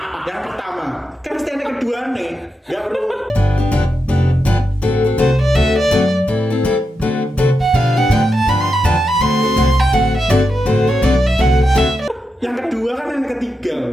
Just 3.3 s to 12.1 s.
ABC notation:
X:1
M:4/4
L:1/16
Q:"Swing" 1/4=164
K:Dmix
V:1 name="Violin"
z16 | z4 c2 d2 e2 d4 z2 | z12 z2 f2 | =f2 ^f2 g2 a2 (3b2 c'2 b2 a2 b2 |
c'6 g2 f2 e2 d2 B2 | c2 ^c2 d2 e2 f2 g2 e2 d2 |]
V:2 name="Steel-string acoustic guitar"
[D,=F,B,DG]2 [B,DG]2 [D,F,B,DG] z3 [D,F,B,DG]2 z2 [D,F,B,DG] z3 | [D,A,CFA]2 [CFA]2 [D,A,CFA] z3 [D,A,CFA]2 z2 [D,A,CFA] z3 | [E,G,CEA]2 [CEA]2 [E,G,CEA] z3 [D,A,CFA]2 z2 [D,A,CFA] z3 | [D,=F,B,DG]2 [B,DG]2 [D,F,B,DG] z3 [D,F,B,DG]2 z2 [D,F,B,DG] z3 |
[D,A,CFA]2 [CFA]2 [D,A,CFA] z3 [D,A,CFA]2 z2 [D,A,CFA] z3 | [D,A,CFA]2 [CFA]2 [D,A,CFA] z3 [D,A,CFA]2 z2 [D,A,CFA] z3 |]
V:3 name="Upright bass" clef=bass
G,,,4 E,,,4 =F,,,4 G,,,4 | A,,,4 C,,4 D,,4 F,,4 | A,,4 E,4 D,4 C,2 z2 | B,,4 A,,4 G,,4 E,,4 |
D,,4 C,,4 A,,,4 G,,,4 | A,,,4 B,,,4 C,,4 D,,4 |]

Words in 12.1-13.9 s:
Yang kedua kan yang ketiga.